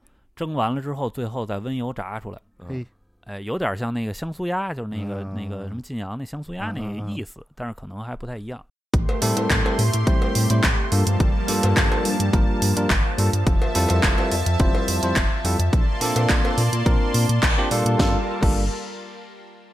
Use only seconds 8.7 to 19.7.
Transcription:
8.94 A1 A3 G4 C6, kick, closed hi-hat
9.09 cowbell
9.22 A2 G3 A3 C4 E4 A4, open hi-hat
9.37 A2, closed hi-hat, cowbell
9.50 A1, kick, clap, closed hi-hat
9.65 G3 A3 C4 E4 A4, cowbell
9.79 A2, open hi-hat
9.94 A2, closed hi-hat
10.06 A1 G3 A3 C4 E4 C5, kick, closed hi-hat
10.22 cowbell
10.35 A2, open hi-hat
10.50 A2 G3 A3 C4 E4 C5, closed hi-hat
10.63 A1, kick, clap, closed hi-hat
10.92 G2 F3 G3 A#3 D4 F4 A4 A5, open hi-hat
11.07 G2, closed hi-hat
11.20 G1, kick, closed hi-hat
11.48 G2 G3 A#3 D4 F4 A4, open hi-hat
11.63 G2, closed hi-hat, cowbell
11.77 G1, kick, clap, closed hi-hat
11.91 G3 A#3 D4 F4 A4, cowbell
12.05 G2, open hi-hat
12.20 G2, closed hi-hat
12.33 G1 G3 A#3 D4 F4 A#4, kick, closed hi-hat
12.62 G2, open hi-hat
12.76 G2 G3 A#3 D4 F4 A#4, closed hi-hat
12.90 G1, kick, clap, closed hi-hat
13.18 G2 G3 A#3 D4 F4 A4, open hi-hat
13.33 G2, closed hi-hat
13.46 F1 E5 A5, kick, closed hi-hat
13.62 cowbell
13.75 F2 G3 C4 E4 F4 A4, open hi-hat
13.89 F2, closed hi-hat, cowbell
14.03 F1, kick, clap, closed hi-hat
14.18 G3 C4 E4 F4 A4, cowbell
14.32 F2, open hi-hat
14.46 F2, closed hi-hat
14.60 F1 G3 C4 E4 F4 C5, kick, closed hi-hat
14.75 cowbell
14.88 F2, open hi-hat
15.03 F2 G3 C4 E4 F4 C5, closed hi-hat
15.16 F1, kick, clap, closed hi-hat
15.44 F2 G3 C4 E4 F4 A4, open hi-hat
15.59 F2, closed hi-hat
15.73 A#1 A#3 D5 A5 C6, kick, closed hi-hat
16.01 A#2 A#3 C4 D4 F4 A4, open hi-hat
16.16 A#2, closed hi-hat, cowbell
16.29 A#1, kick, clap, closed hi-hat
16.44 A#3 C4 D4 F4 A4, cowbell
16.58 A#2, open hi-hat
16.72 A#2, closed hi-hat
16.86 A#1 A#3 C4 D4 F4 A#4, kick, closed hi-hat
17.14 A#2, open hi-hat
17.29 A#2, closed hi-hat
17.43 A#1, kick, clap, closed hi-hat
17.58 A#3 C4 D4 F4 G4
17.71 A#2 G3 A#3 D4 F4 A4, open hi-hat
17.85 A#2, closed hi-hat
17.98 G1 G3 A#3 D4 F4 A4 A#4 A5, kick, snare
18.41 G1 G3 A#3 D4 F4 A4, kick, crash

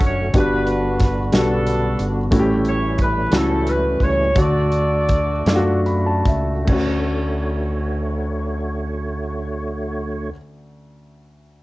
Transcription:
Already playing: D3 A3 C#4 D4 F#4
0.01 F#1, kick, closed hi-hat
0.05 C#5
0.33 G1 G2 D3 G3 A3 B3 D4 F#4, kick, closed hi-hat
0.38 B3 B4
0.67 B4, closed hi-hat
1.00 B4, kick, snare, closed hi-hat
1.32 B1 G3 B3 D4 F#4, snare, closed hi-hat
1.37 A4
1.67 closed hi-hat
1.99 G1, closed hi-hat
2.31 A1 A2 E3 G3 A3 C#4 E4 F#4, kick, closed hi-hat
2.40 G4
2.65 closed hi-hat
2.69 C#5
2.98 kick, closed hi-hat
3.02 B4
3.31 C#2 A3 C#4 E4 F#4, snare, closed hi-hat
3.36 A4
3.67 B4, closed hi-hat
4.00 C#2 C#5, kick, closed hi-hat
4.34 D2 D3 A3 D4 F#4, kick, closed hi-hat
4.39 F#4 A4 D5
4.72 closed hi-hat
5.09 kick, closed hi-hat
5.46 F#2 A3 D4 F4, snare, closed hi-hat
5.56 F#4
5.86 B5, closed hi-hat
6.06 A5
6.25 C#2 E5, kick, closed hi-hat
6.65 D2 D3 A3 C#4 F#4 C#5, kick, crash
6.70 D4 F#4

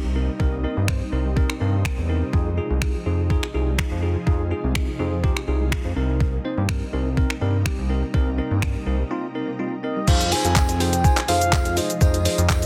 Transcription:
Already playing: C3 G3 A#3 D#4
0.04 C2
0.16 C4 D#4 A#4
0.29 G3
0.40 C2 G3 C4 D#4 A#4, kick
0.53 A#3
0.64 C4 D#4 A#4
0.77 G2 A#3
0.88 C4 D#4 C5, finger snap, kick
1.01 G3
1.12 C2 C4 D#4 A#4
1.25 G3
1.36 C4 D#4 A#4, kick
1.50 finger snap
1.61 G2 C4 D#4 A#4
1.74 A#3
1.85 G3 C4 D#4 A#4, finger snap, kick
1.98 E2
2.09 C4 D#4 A#4
2.22 G3
2.33 F2 F3 G#3 D#4 F4 G#4, kick
2.46 G#3
2.57 D#4 F4 G#4
2.70 C2 G#3
2.82 D#4 F4 G#4, finger snap, kick
2.95 F3
3.06 F2 C4 D#4 F4 G#4
3.19 F3
3.30 D#4 F4 G#4, kick
3.43 finger snap
3.54 C2 D#4 F4 G#4
3.67 G#3
3.78 F3 D#4 F4 G#4, finger snap, kick
3.91 F2
4.02 D#4 F4 G#4
4.16 F3
4.27 F2 F3 D#4 F4 G#4, kick
4.40 G#3
4.51 D#4 F4 G#4
4.64 C2 G#3
4.75 D#4 F4 G#4, finger snap, kick
4.88 F3
4.99 F2 C4 D#4 F4 G#4
5.12 F3
5.23 D#4 F4 G4, kick
5.37 finger snap
5.48 C2 D#4 F4 G#4
5.61 G#3
5.72 F3 D#4 F4 G#4, finger snap, kick
5.85 F2
5.96 C2 G3 A#3 C4 D#4 A#4
6.09 G3
6.20 G3, kick
6.33 A#3
6.45 C4 D#4 C5
6.57 G2 A#3
6.69 C4 D#4 A#4, finger snap, kick
6.82 G3
6.93 C2 C4 D#4 A#4
7.06 G3
7.17 C4 D#4 A#4, kick
7.30 finger snap
7.41 G2 C4 D#4 A#4
7.54 A#3
7.65 G3 C4 D#4 G4, finger snap, kick
7.78 C2
7.90 C4 D#4 A#4
8.03 G3
8.14 C2 G3 C4 D#4 A#4, kick
8.27 A#3
8.38 C4 D#4 A#4
8.51 G2 A#3
8.62 C4 D#4 A#4, finger snap, kick
8.75 G3
8.86 C2 C4 D#4 A#4
8.99 G3
9.11 C4 D#4 F4
9.35 C4 D#4 A#4
9.48 A#3
9.59 G3 C4 D#4 F4
9.83 C4 D#4 A#4 D#5
9.96 G3
10.07 F2 C3 F3 G#3 D#4 F4 G#4 C5 F5, kick, crash, tambourine, shaker
10.21 closed hi-hat, tambourine, shaker
10.32 D#4 F4 G#4 C5 G#5, open hi-hat, tambourine, shaker
10.45 F2, closed hi-hat, tambourine, shaker
10.56 D#4 F4 G#4 C5, kick, clap, tambourine, shaker
10.69 closed hi-hat, shaker
10.80 D#4 F4 G#4 C5 G5, open hi-hat, tambourine, shaker
10.93 closed hi-hat, tambourine, shaker
11.04 D#4 F4 G#4 C5 G#5, kick, tambourine, shaker
11.17 clap, closed hi-hat, shaker
11.28 F2 D#4 F4 G#4 C5 F5, open hi-hat, tambourine, shaker
11.41 closed hi-hat, shaker
11.53 D#4 F4 G#4 C5, kick, clap, tambourine, shaker
11.65 closed hi-hat, shaker
11.77 D#4 F4 G#4 C5 D#5, open hi-hat, tambourine, shaker
11.90 closed hi-hat, shaker
12.01 F2 D#4 F4 G#4 C5 D#5, kick, tambourine, shaker
12.14 closed hi-hat, tambourine, shaker
12.25 D#4 F4 G#4 C5, open hi-hat, tambourine, shaker
12.38 F2, closed hi-hat, tambourine, shaker
12.49 D#4 F4 G#4 C5, kick, clap, tambourine, shaker

